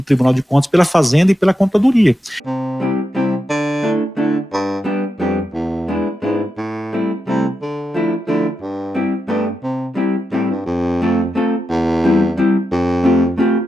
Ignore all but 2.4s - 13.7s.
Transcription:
X:1
M:3/4
L:1/8
Q:"Swing" 1/4=176
K:C
V:1 name="Hollow-body jazz guitar"
z2 [G,CEG] z [G,CEG] z | z2 [A,DEA] z [A,DEA] z | z2 [G,B,DG] z [G,B,DG] z | z2 [^G,B,DE] z [G,B,DE] z |
z2 [G,A,CE] z [G,A,CE] z | z2 [F,A,DE] z [F,A,DE] z | z2 [G,CEG] z [A,B,DG] z | z2 [G,CEG] z [G,CEG] z |
[K:F] z2 [A,CFA] z [A,CFA] z | z2 [G,CEG] z [G,CEG] z | z2 [A,CFG] z [A,CFG] z |]
V:2 name="Baritone saxophone" clef=bass
C,4 C,2 | D,4 D,2 | G,,2 z2 F,,2 | E,,4 ^G,,2 |
A,,4 C,2 | D,4 D,2 | G,,4 G,,2 | C,2 z2 A,, G,, |
[K:F] F,,6 | E,,6 | F,,6 |]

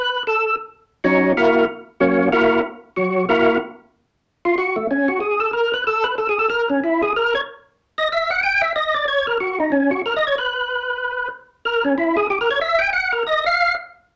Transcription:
X:1
M:4/4
L:1/8
Q:"Swing" 1/4=186
K:F#mix
V:1 name="Tonewheel organ"
B =A2 z3 [F,CDF]2 | [A,EFA]2 z2 [F,A,CF]2 [A,EFA]2 | z2 [F,F]2 [A,EFA]2 z2 | z3 ^E F =A, C F |
G =A ^A B =A B (3A G A | A C E G A c z2 | z d e f =g e d =d | c A F D C F (3A d c |
B6 z2 | A C E G (3=G A c e =g | f A d ^e2 z3 |]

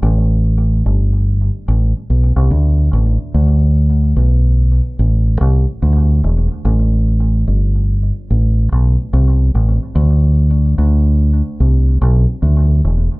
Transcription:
X:1
M:4/4
L:1/16
Q:"Swing 16ths" 1/4=73
K:Ddor
V:1 name="Fingered electric bass" clef=bass
A,,,4 G,,,3 z A,,, z B,,, C,, D,,2 A,,, z | D,,4 B,,,3 z A,,,2 C,, z D,,2 E,,, z | A,,,4 G,,,3 z A,,,2 B,,, z C,,2 A,,, z | D,,4 D,,3 z C,,2 B,,, z D,,2 E,,, z |]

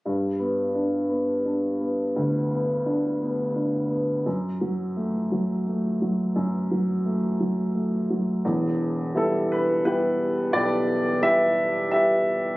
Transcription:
X:1
M:3/4
L:1/16
Q:1/4=86
K:Em
V:1 name="Upright piano"
z12 | z12 | z12 | z12 |
z4 A2 B2 B4 | d4 e4 e3 z |]
V:2 name="Upright piano"
G,,2 B,2 D2 B,2 D2 B,2 | D,,2 B,2 D2 B,2 D2 B,2 | F,,2 F,2 A,2 F,2 A,2 F,2 | F,,2 F,2 A,2 F,2 A,2 F,2 |
[E,,,E,,]4 [G,B,E]4 [G,B,EG]4 | [B,,,GB]4 [G,B,EGB]4 [G,B,EGB]4 |]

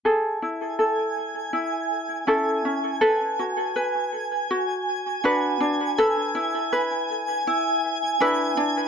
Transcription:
X:1
M:4/4
L:1/8
Q:"Swing 16ths" 1/4=81
K:A
V:1 name="Synth texture"
g8- | g8- | g8 |]
V:2 name="Ukulele"
[GA] E A2 E2 [CEA] C | [AB] F B2 F2 [DFB] D | [AB] E B2 E2 [DEB] D |]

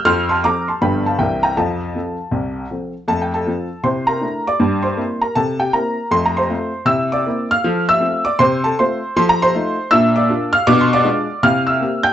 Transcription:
X:1
M:4/4
L:1/8
Q:"Swing" 1/4=158
K:F
V:1 name="Upright piano"
[c'f'] [ac'] [bd'] [ac'] [g=b] [fa] [eg] [g_b] | [fa]6 z2 | (3a g [Aa]- [Aa]2 [cc'] [Bb]2 [dd']- | [dd'] [cc']2 [Bb] [Aa] [Gg] [Bb]2 |
(3c' b [cc']- [cc']2 [ee'] [dd']2 [ff']- | [ff'] [ee']2 [dd'] [cc'] [Aa] [cc']2 | (3c' b [cc']- [cc']2 [ee'] [dd']2 [ff'] | (3d' c' [dd']- [dd']2 [ff'] [ee']2 [gg'] |]
V:2 name="Upright piano"
[F,,F,]2 [F,CA]2 [G,,,G,,F,=B,=B]2 [C,,C,E,C_B]2 | [F,,F,]2 [F,CA]2 [C,,C,]2 [F,CA]2 | [F,,A,]2 [F,CF]2 [C,E]2 [A,DE]2 | G,,2 [B,CE]2 C,2 [B,CE]2 |
[F,,A,]2 [A,CF]2 [C,E]2 [B,CE]2 | [F,A]2 [A,CF]2 C,2 [A,CF]2 | [F,A]2 [A,_EF]2 [B,,D]2 [B,DF]2 | [=B,,D]2 [^G,DF]2 [C,E]2 [_B,C=G]2 |]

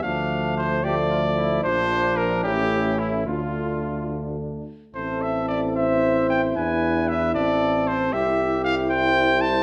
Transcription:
X:1
M:6/8
L:1/16
Q:3/8=75
K:Dm
V:1 name="Trumpet"
f4 c2 d6 | c4 B2 G4 E2 | F6 z6 | [K:Am] c2 e2 d2 e4 g2 |
^g4 e2 d4 c2 | e4 f2 g4 a2 |]
V:2 name="Flugelhorn"
D6 G2 F2 E2 | D6 E6 | F8- F z3 | [K:Am] A6 c6 |
B6 A6 | G6 c6 |]
V:3 name="French horn"
A,6 A,6 | D6 ^C6 | D8- D2 z2 | [K:Am] E12- |
E12 | E12 |]
V:4 name="Euphonium"
F,6 F,6 | F,6 A,6 | A,8- A,2 z2 | [K:Am] C12 |
D6 C6 | G,12 |]
V:5 name="Bass trombone" clef=bass
D,,12 | B,,,6 A,,,6 | D,,8- D,,2 z2 | [K:Am] A,,,12 |
E,,6 A,,,6 | C,,12 |]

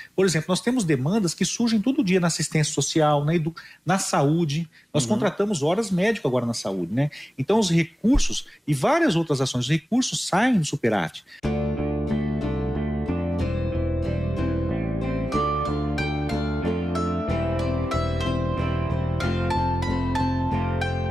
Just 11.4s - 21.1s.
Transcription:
X:1
M:6/8
L:1/8
Q:3/8=62
K:Dm
V:1 name="Mandolin"
z6 | z6 | d f g f2 e- | e d e c2 z |
f a =b a2 g |]
V:2 name="Steel-string acoustic guitar"
[D,A,DFA]2 [A,DFA] [D,A,DFA]2 [DFA] | [E,G,CEc]2 [G,CEc] [E,G,CEc]2 [CEc] | [D,A,DFA] [DFA] [A,DFA] [D,A,DFA] [A,DFA] [DFA] | [E,G,CEc] [CEc] [G,CEc] [E,G,CEc] [G,CEc] [CEc] |
[F,A,CFc] [CFc] [A,CFc] [F,A,CFc] [A,CFc] [CFc] |]
V:3 name="Clean electric guitar" clef=bass
D, D, A, D, A, D | E, E, G, E, G, C | [D,A,DF]4 [D,A,DF]2 | [E,G,CE]4 [E,G,CE]2 |
[F,,C,F,A,CF]4 [F,,C,F,A,CF]2 |]
V:4 name="Picked electric bass" clef=bass
D,, D,, D,, C,, D,, F,, | E,,, E,,, E,,, E,,, A,,,2 | D,, D,, D,, D,, F,,2 | E,,,2 E,,, E,,, E,,, E,,, |
F,,, F,,, F,,, F,,, F,,,2 |]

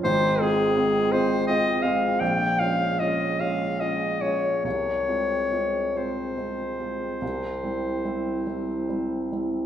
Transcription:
X:1
M:12/8
L:1/8
Q:3/8=49
K:Cphr
V:1 name="Clarinet"
c A2 c e f g f e f e d | d3 c8 z |]
V:2 name="Grand piano"
[A,,,A,,] [A,CF] [A,CF] [A,CF] [A,CF] [A,CF] B,,, [A,DF] [A,DF] [A,DF] [A,DF] [A,DF] | C,, [A,CF] [A,CF] [A,CF] [A,CF] [A,CF] C,, [G,C=E] [G,CE] [G,CE] [G,CE] [G,CE] |]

